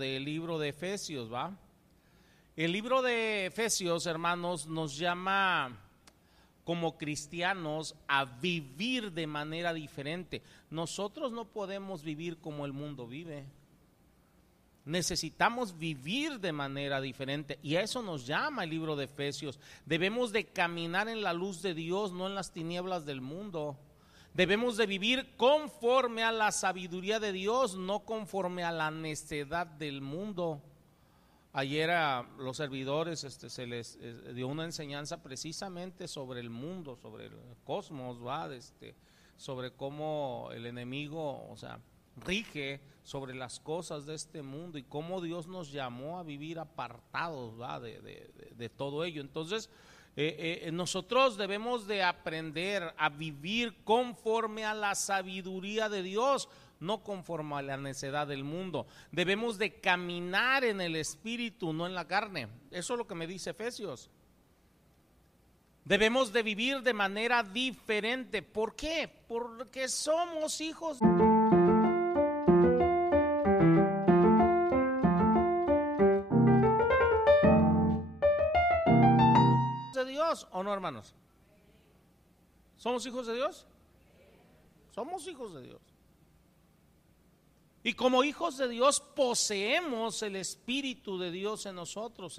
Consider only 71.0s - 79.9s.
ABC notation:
X:1
M:4/4
L:1/8
Q:1/4=188
K:Cmix
V:1 name="Grand piano"
[F,F] [A,A]2 [F,F] [A,A] [Ff]2 [Dd]- | [Dd] [F,F] [=B,=B] [Ff]2 [Dd]2 [G,G] | [E,E] [G,G]2 [F,F] [A,A] [Ff]2 [Cc]- | [Cc] [F,F] [A,A] [Ff]2 [Dd]2 [G,G] |
z2 G A (3B c B A d | _e z4 d e f | e f g a b4 |]
V:2 name="Grand piano" clef=bass
z8 | z8 | z8 | z8 |
z [C,E,B,] z6 | [F,,_E,A,]3 z4 z | z [C,E,B,]3 [C,E,B,] z3 |]